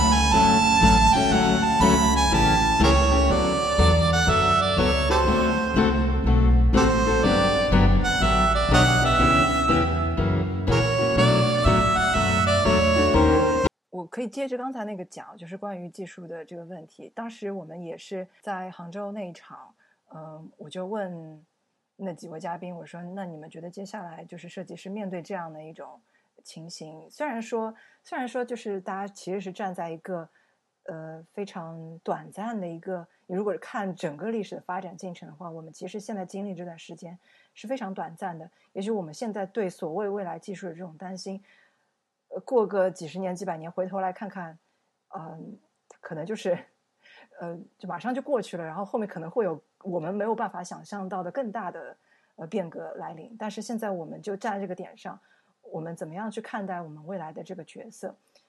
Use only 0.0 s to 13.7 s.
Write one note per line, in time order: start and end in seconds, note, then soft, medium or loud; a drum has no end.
0.00 0.31 C#2 loud
0.00 0.15 B5 loud
0.14 0.34 G#5 loud
0.32 0.80 F#1 medium
0.32 0.56 D3 medium
0.32 0.56 F#3 medium
0.32 0.56 A3 medium
0.32 0.56 C#4 medium
0.32 0.56 F#4 medium
0.32 1.15 A5 loud
0.81 1.12 A1 loud
0.81 0.94 D3 medium
0.81 0.94 F#3 loud
0.81 0.94 A3 medium
0.81 0.95 C#4 medium
0.81 0.95 F#4 loud
1.14 1.31 A3 medium
1.14 1.32 C#4 medium
1.14 1.32 F#4 medium
1.14 1.34 G5 loud
1.14 muted upright bass stroke medium
1.30 1.79 D2 medium
1.30 1.54 D3 medium
1.30 1.54 F#3 medium
1.30 1.54 A3 medium
1.30 1.55 C#4 medium
1.30 1.55 F#4 medium
1.30 1.66 F#5 medium
1.64 1.84 A5 loud
1.80 2.28 C#2 loud
1.80 1.93 D3 medium
1.80 1.93 F#3 loud
1.80 1.93 A3 loud
1.80 1.93 C#4 loud
1.80 1.94 F#4 loud
1.80 2.14 B5 loud
2.16 2.35 G#5 loud
2.30 2.78 A1 medium
2.30 2.53 C#3 medium
2.30 2.53 E3 medium
2.30 2.53 A3 medium
2.30 2.53 C#4 medium
2.30 2.54 G4 medium
2.30 2.82 A5 medium
2.80 3.28 C#2 loud
2.80 2.91 C#3 medium
2.80 2.92 E3 loud
2.80 2.92 A3 loud
2.80 2.92 C#4 loud
2.80 2.92 G4 loud
2.80 2.90 G#4 medium
2.80 2.90 A#4 medium
2.80 3.34 C#5 loud
3.11 3.29 A3 medium
3.11 3.29 C#4 medium
3.11 3.28 G4 medium
3.29 3.77 D2 medium
3.29 3.51 D3 medium
3.29 3.51 F#3 medium
3.29 3.51 B3 medium
3.29 3.52 F#4 medium
3.29 3.51 A4 medium
3.29 4.12 D5 loud
3.78 4.26 E2 medium
3.78 3.90 D3 medium
3.78 3.90 F#3 medium
3.78 3.90 B3 medium
3.78 3.90 F#4 medium
3.78 3.90 A4 loud
4.13 4.32 F#5 loud
4.27 4.75 F#2 medium
4.27 4.49 D3 medium
4.27 4.49 F#3 medium
4.27 4.49 B3 medium
4.27 4.49 F#4 medium
4.27 4.50 A4 medium
4.27 4.63 E5 loud
4.61 4.80 D5 medium
4.77 5.24 C#2 medium
4.77 4.89 D3 medium
4.77 4.89 F#3 medium
4.77 4.89 B3 medium
4.77 4.90 F#4 medium
4.77 4.90 A4 loud
4.77 5.10 C#5 medium
5.09 5.27 B3 soft
5.09 5.26 F#4 medium
5.09 5.17 G4 medium
5.09 5.26 A4 medium
5.09 5.19 A4 medium
5.09 6.22 C5 medium
5.25 5.73 D2 medium
5.25 5.48 D3 medium
5.25 5.49 A3 medium
5.25 5.49 C4 medium
5.25 5.49 F#4 medium
5.25 5.49 A4 medium
5.74 6.23 C2 medium
5.74 5.87 D3 medium
5.74 5.88 A3 medium
5.74 5.88 C4 loud
5.74 5.88 F#4 medium
5.74 5.88 A4 loud
6.24 6.72 B1 medium
6.24 6.47 D3 medium
6.24 6.48 A3 medium
6.24 6.48 C4 medium
6.24 6.48 F#4 medium
6.24 6.48 A4 medium
6.73 7.21 A1 medium
6.73 6.85 D3 medium
6.73 6.86 A3 medium
6.73 6.86 C4 loud
6.73 6.86 F#4 loud
6.73 6.83 G4 medium
6.73 6.86 A4 loud
6.73 6.85 A4 medium
6.73 7.26 C5 loud
7.07 7.24 C4 soft
7.07 7.24 F#4 medium
7.07 7.23 A4 medium
7.23 7.70 G1 medium
7.23 7.45 D3 medium
7.23 7.46 F#3 medium
7.23 7.46 B3 medium
7.23 7.46 D4 medium
7.23 7.46 G4 medium
7.23 7.73 D5 loud
7.71 8.01 F#1 medium
7.71 7.84 D3 loud
7.71 7.84 F#3 medium
7.71 7.84 B3 loud
7.71 7.84 D4 loud
7.71 7.84 G4 loud
8.03 8.24 F#5 loud
8.03 muted upright bass stroke soft
8.20 8.68 A1 medium
8.20 8.43 D3 medium
8.20 8.44 F#3 medium
8.20 8.44 B3 medium
8.20 8.44 D4 medium
8.20 8.44 G4 medium
8.20 8.54 E5 medium
8.55 8.71 D5 medium
8.69 9.18 B1 medium
8.69 8.83 D3 medium
8.69 8.83 F#3 medium
8.69 8.83 B3 medium
8.69 8.83 D4 loud
8.69 8.83 G4 medium
8.74 8.81 C#5 medium
8.74 8.82 D#5 medium
8.74 9.02 F#5 loud
9.02 9.19 B3 soft
9.02 9.19 D4 medium
9.02 9.19 G4 medium
9.02 9.98 E5 loud
9.19 9.67 C#2 medium
9.19 9.42 C#3 medium
9.19 9.42 E3 medium
9.19 9.42 B3 medium
9.19 9.42 C#4 medium
9.19 9.42 G4 medium
9.68 10.17 E2 medium
9.68 9.80 C#3 medium
9.68 9.81 E3 medium
9.68 9.81 B3 loud
9.68 9.81 C#4 medium
9.68 9.81 G4 loud
10.17 10.66 F#2 medium
10.17 10.40 C#3 medium
10.17 10.40 E3 medium
10.17 10.40 A#3 medium
10.17 10.40 C#4 medium
10.17 10.40 F#4 medium
10.67 11.15 A#2 medium
10.67 10.79 C#3 medium
10.67 10.79 E3 medium
10.67 10.79 A#3 medium
10.67 10.79 C#4 medium
10.67 10.80 F#4 medium
10.67 10.79 G#4 medium
10.67 10.79 A#4 medium
10.67 11.15 C#5 medium
10.99 11.17 A#3 soft
10.99 11.17 C#4 soft
10.99 11.16 F#4 soft
11.15 11.64 B2 medium
11.15 11.39 B2 medium
11.15 11.39 F#3 medium
11.15 11.39 A3 medium
11.15 11.39 D4 medium
11.15 11.39 F#4 medium
11.15 11.68 D5 loud
11.65 11.95 A2 medium
11.65 11.78 B2 loud
11.65 11.78 F#3 medium
11.65 11.78 A3 medium
11.65 11.78 D4 medium
11.65 11.78 F#4 loud
11.65 11.99 E5 loud
11.97 12.16 F#5 loud
11.97 muted upright bass stroke soft
12.14 12.63 F#2 medium
12.14 12.37 B2 medium
12.14 12.37 F#3 medium
12.14 12.37 A3 medium
12.14 12.37 D4 medium
12.14 12.37 F#4 medium
12.14 12.46 E5 loud
12.47 12.67 D5 loud
12.65 13.13 E2 medium
12.65 12.77 B2 medium
12.65 12.77 F#3 medium
12.65 12.77 A3 medium
12.65 12.77 D4 loud
12.65 12.77 F#4 medium
12.65 13.17 C#5 loud
12.96 13.14 A3 medium
12.96 13.14 D4 medium
12.96 13.13 F#4 medium
13.13 13.62 D#2 medium
13.13 13.35 D#3 medium
13.13 13.36 A#3 medium
13.13 13.36 C#4 medium
13.13 13.36 G4 medium
13.13 13.36 A#4 medium
13.13 13.67 C5 medium
13.64 13.67 C#2 medium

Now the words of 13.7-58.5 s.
我可以接着刚才那个讲，就是关于技术的这个问题。当时我们也是在杭州那一场，嗯，我就问。那几位嘉宾，我说：“那你们觉得接下来就是设计师面对这样的一种情形？虽然说，虽然说，就是大家其实是站在一个呃非常短暂的一个，你如果是看整个历史的发展进程的话，我们其实现在经历这段时间是非常短暂的。也许我们现在对所谓未来技术的这种担心，过个几十年、几百年，回头来看看，嗯，可能就是。”呃，就马上就过去了，然后后面可能会有我们没有办法想象到的更大的呃变革来临。但是现在我们就站在这个点上，我们怎么样去看待我们未来的这个角色？